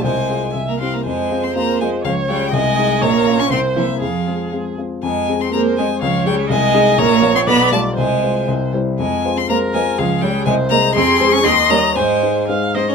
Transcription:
X:1
M:2/4
L:1/16
Q:1/4=120
K:Fm
V:1 name="Violin"
a4 z b c' b | a3 c' b2 a2 | f2 g2 a4 | b3 d' c'2 =e2 |
f4 z4 | a3 c' b2 a2 | f2 g2 a4 | b3 c' =b2 =a2 |
a4 z4 | a3 c' b2 a2 | f2 g2 a2 b2 | [K:Ab] c'3 d' c'2 b2 |
a4 z2 c d |]
V:2 name="Viola"
c4 =e2 f2 | c8 | d4 e4 | d4 c4 |
A6 z2 | z4 c4 | d4 e4 | d4 =d4 |
c6 z2 | z4 B4 | A4 c4 | [K:Ab] A4 e4 |
c4 f2 e2 |]
V:3 name="Grand piano"
C,,2 [CFA]2 C,,2 [C=EG]2 | F,,2 [CFA]2 [CFA]2 [CFA]2 | D,,2 [DFA]2 C,,2 [EA]2 | B,,,2 [B,DF]2 C,,2 [B,C=E]2 |
F,,2 [A,CF]2 [A,CF]2 [A,CF]2 | F,,2 [A,CA]2 [A,CA]2 [A,CA]2 | D,,2 [A,DA]2 C,,2 [A,EA]2 | B,,,2 [F,Fd]2 =B,,,2 [G,F=d]2 |
C,,2 [A,Fc]2 C,,2 [G,=Ec]2 | F,,2 [A,Fc]2 [A,Fc]2 [A,Fc]2 | D,,2 [A,Ad]2 C,,2 [A,Ae]2 | [K:Ab] F,,2 [A,Ac]2 E,,2 [G,Ed]2 |
A,,2 [A,Ec]2 [A,Ec]2 [A,Ec]2 |]
V:4 name="Cello"
A,4 z B, C B, | A,3 C B,2 A,2 | F,2 G,2 A,4 | B,3 D C2 =E,2 |
F,4 z4 | A,3 C B,2 A,2 | F,2 G,2 A,4 | B,3 C =B,2 =A,2 |
A,4 z4 | A,3 C B,2 A,2 | F,2 G,2 A,2 B,2 | [K:Ab] C3 D C2 B,2 |
A,4 z2 C D |]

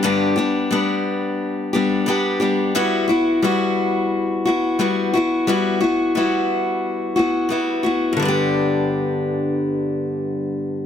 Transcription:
X:1
M:4/4
L:1/8
Q:1/4=88
K:G
V:1 name="Steel-string acoustic guitar"
[G,,D,G,B,DG] [G,B,DG] [G,B,DG]3 [G,B,DG] [G,B,DG] [G,B,DG] | [G,B,EF] [B,EF] [G,B,EF]3 [B,EF] [G,B,EF] [B,EF] | [G,B,EF] [B,EF] [G,B,EF]3 [B,EF] [G,B,EF] [B,EF] | [G,,D,G,B,DG]8 |]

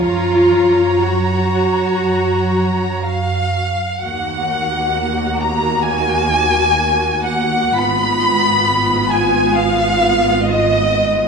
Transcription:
X:1
M:4/4
L:1/8
Q:1/4=65
K:F#
V:1 name="Violin section"
a6 e2 | [K:Ebm] g3 b a3 g | c'3 a f2 e2 |]
V:2 name="Violin section"
[ca]6 e2 | [K:Ebm] g3 b a3 g | c'3 a f2 e2 |]
V:3 name="Viola section"
E2 F4- F z | [K:Ebm] [B,G]8 | [CF]8 |]
V:4 name="Cello section" clef=bass
E,2 F,4- F, z | [K:Ebm] E,,8 | A,,8 |]
V:5 name="Double bass section" clef=bass
F,,8 | [K:Ebm] E,,8 | A,,,8 |]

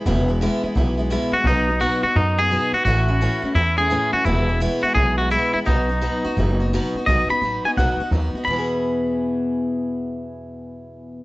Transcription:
X:1
M:4/4
L:1/8
Q:"Swing" 1/4=171
K:E
V:1 name="Clean electric guitar"
z6 z F | D2 F F D G2 F | F4 E G2 F | E2 z F G F E E |
D6 z2 | d b2 g f2 z2 | b8- | b8 |]
V:2 name="Steel-string acoustic guitar"
[E,,B,,E,G,B,E] [E,G,B,E] [E,,B,,E,G,B,E] [E,G,B,E] [E,G,B,E] [E,G,B,E] [E,,B,,E,G,B,E] [E,G,B,E] | [B,,F,B,DF] [B,DF] [B,,F,B,DF] [B,DF] [F,B,DF] [B,DF] [B,,F,B,DF] [B,DF] | [A,,E,A,CE] [A,CE] [A,,E,A,CE] [A,CE] [E,A,CE] [A,CE] [A,,E,A,CE] [A,CE] | [E,,B,,E,G,B,E] [E,G,B,E] [E,,B,,E,G,B,E] [E,G,B,E] [E,G,B,E] [E,G,B,E] [E,,B,,E,G,B,E] [E,G,B,E] |
[B,,F,B,DF] [B,DF] [B,,F,B,DF] [B,DF] [F,B,DF] [B,DF] [B,,F,B,DF] [B,DF] | [B,,F,B,DF] [B,DF] [F,B,DF] [B,DF] [B,,F,B,DF] [B,DF] [F,B,DF] [B,DF] | [E,,B,,E,B,EG]8- | [E,,B,,E,B,EG]8 |]
V:3 name="Upright bass" clef=bass
E,,,3 z B,,,3 z | B,,,3 z F,,3 z | A,,,3 z E,,3 z | E,,,3 z B,,,3 z |
B,,,3 z F,,,3 z | B,,, z A,,, z B,,, z D,, z | E,,8- | E,,8 |]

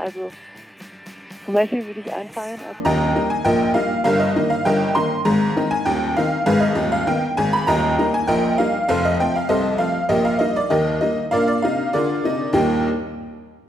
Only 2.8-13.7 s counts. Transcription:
X:1
M:2/4
L:1/16
Q:1/4=99
K:Eb
V:1 name="Honky-tonk piano"
[egb]3 a [Beg]2 f2 | [Bf] e2 f [Beg]2 c'2 | b3 a g2 f2 | [A_cf] e2 f g2 a _c' |
[egb]3 a [Beg]2 f2 | [=Acf] e g f [Ace]2 f2 | [GBe] f e d [GBe]2 e2 | [Bdf] d f2 [ABd]4 |
[E,,B,,G,B,EGg]2 z6 |]
V:2 name="Honky-tonk piano" clef=bass
[E,,,E,,]2 [G,B,E]2 [B,,,B,,]2 [G,B,E]2 | [G,,,G,,]2 [E,B,E]2 [G,,,G,,]2 [E,B,E]2 | [A,,,A,,]2 [E,CE]2 [E,,,E,,]2 [E,CE]2 | [A,,,A,,]2 [E,,,E,,]2 [E,_CE]2 [A,,,A,,]2 |
[E,,,E,,]2 [G,B,E]2 [B,,,B,,]2 [G,B,E]2 | [F,,,F,,]2 [F,=A,C]2 [C,,C,]2 [F,A,C]2 | [B,,,B,,]2 [G,B,E]2 [E,,E,]2 [G,B,E]2 | [B,,D]2 [C,E]2 [D,F]2 [C,E]2 |
z8 |]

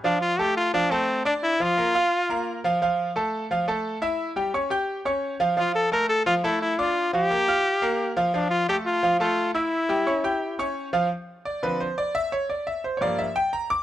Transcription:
X:1
M:4/4
L:1/8
Q:1/4=174
K:Dm
V:1 name="Grand piano"
[F,Ff]2 [A,Aa]2 [F,Ff] [A,Aa]2 [Ddd']- | [Ddd'] [F,Ff] [B,Bb] [Fff']2 [B,Bb]2 [F,Ff] | [F,Ff]2 [A,Aa]2 [F,Ff] [A,Aa]2 [Eee']- | [Eee'] [G,Gg] [^C^c^c'] [Ggg']2 [Ccc']2 [F,Ff] |
[F,Ff]2 [A,Aa]2 [F,Ff] [A,Aa]2 [Ddd']- | [Ddd'] [F,Ff] [B,Bb] [Fff']2 [B,Bb]2 [F,Ff] | [F,Ff]2 [A,Aa]2 [F,Ff] [A,Aa]2 [Eee']- | [Eee'] [G,Gg] [^C^c^c'] [Ggg']2 [Ccc']2 [F,Ff] |
z2 d [D,F,C=B] c d e ^c | d e c [G,,F,B,^cd] e g b d' |]
V:2 name="Trombone"
D F G F D C2 D | E F6 z | z8 | z8 |
F A B A F E E F- | F G6 z | D F G F2 F2 E- | E6 z2 |
z8 | z8 |]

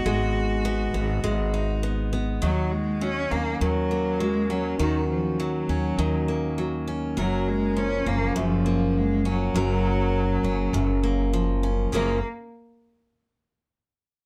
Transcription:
X:1
M:4/4
L:1/8
Q:"Swing 16ths" 1/4=101
K:F#
V:1 name="Steel-string acoustic guitar"
[G,B,D]2 B, B, G, D B, B, | [D,F]2 F, C D, A, F, C | [D,F]2 F, C D, A, F, C | [F,,A]2 E, C F,, A,2 C |
[F,,A]3 C F,, A, E, C | [F,,C,E,A,CA] z6 z |]
V:2 name="Cello" clef=bass
F6 z2 | F, G, C A, F,2 G, F, | D, E, F,4 z2 | F, G, C A, E,2 G, F,- |
F,6 z2 | A, z6 z |]
V:3 name="Upright bass" clef=bass
G,,,3 G,,, G,,,4 | D,,3 D,, D,,4 | D,,3 D,, D,,4 | F,,,3 F,,, F,,,4 |
F,,,3 F,,, F,,,4 | F,,, z6 z |]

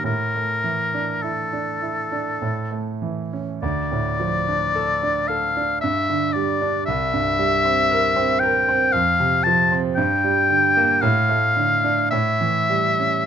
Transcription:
X:1
M:3/4
L:1/16
Q:1/4=55
K:Dm
V:1 name="Oboe"
B4 A6 z2 | d6 f2 e2 d2 | e6 g2 f2 a2 | g4 f4 e4 |]
V:2 name="Grand piano" clef=bass
A,, A, E, D E D E D A,, A, E, ^C | D,, A,, F, D A D A D G,, D, G, D | C,, G,, G, C B C B C F,, C, F, C | G,, G, D, B, A,, A, D, D A,, E, G, ^C |]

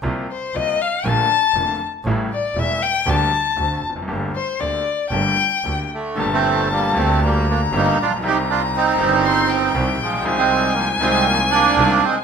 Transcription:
X:1
M:4/4
L:1/16
Q:1/4=118
K:Gm
V:1 name="Violin"
z2 c2 e2 f2 a6 z2 | z2 d2 =e2 g2 a6 z2 | z2 c2 d4 g6 z2 | a8 b8 |
b8 c'2 g6 | _a16 |]
V:2 name="Bandoneon"
z16 | z16 | z12 z2 [D,A,]2- | [D,A,] [A,C]3 [G,B,]2 [A,C]2 [G,B,]2 [B,D]2 [B,E]2 [DF]2 |
[EG]2 [DF]2 [CE]8 z2 [F,_A,]2- | [F,_A,] [A,C]3 [F,B,]2 [A,C]2 [F,B,]2 [B,D]4 [A,C]2 |]
V:3 name="Grand piano" clef=bass
[C,,C,F,B,F]2 z2 [C,,C,F,B,F]2 z2 [B,,,B,,D,A,B,F]2 z2 [F,,,F,,D,A,B,F]2 z2 | [A,,,A,,^C,G,A,=E]2 z2 [=E,,,=E,,C,G,A,E]2 z2 [D,,D,G,B,G]2 z2 [D,,D,A,=C^F]2 z/2 E,,/2 =F,,/2 ^F,,/2 | [G,,,G,,D,A,B,G]2 z2 [D,,D,A,B,G]2 z2 [G,,,G,,D,A,B,G]2 z2 [D,,D,A,B,G]2 z2 | [G,,,G,,B,,D,A,G]6 [D,,D,A,B,G]6 [G,,,G,,D,A,B,G]2 z/2 A,,,/2 B,,,/2 =B,,,/2 |
[C,,C,E,G,CG]6 [G,,,G,,E,G,CG]6 [C,,C,E,G,CG]2 z/2 A,,,/2 B,,,/2 =B,,,/2 | [C,,C,E,_A,CF]6 [C,,C,E,A,CF]6 [C,,C,E,A,CF]2 z2 |]
V:4 name="Double bass" clef=bass
C,,2 z2 C,,2 z2 B,,,2 z2 F,,,2 z2 | A,,,2 z2 =E,,,2 z2 D,,2 z2 D,,2 F,,,2 | G,,,2 z2 D,,2 z2 G,,,2 z2 D,,2 z2 | G,,,6 D,,6 G,,,2 B,,,2 |
C,,6 G,,,6 C,,2 B,,,2 | C,,6 C,,6 C,,2 z2 |]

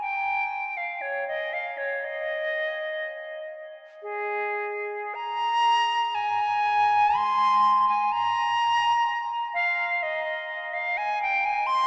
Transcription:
X:1
M:4/4
L:1/16
Q:1/4=61
K:Ab
V:1 name="Flute"
g3 f d e f d e6- e z | A4 b4 a4 c'3 a | b6 f2 e3 f a g a c' |]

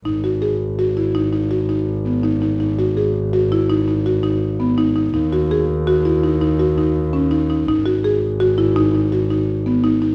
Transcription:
X:1
M:7/4
L:1/8
Q:1/4=166
K:G#m
V:1 name="Marimba"
D F G2 F E D D F D2 B, D D | D F G2 F E D D F D2 B, D D | D F G2 F E D D F D2 C D D | D F G2 F E D D F D2 B, D D |]
V:2 name="Double bass" clef=bass
G,,,12- G,,,2- | G,,,12- G,,,2 | D,,12- D,,2 | G,,,12- G,,,2 |]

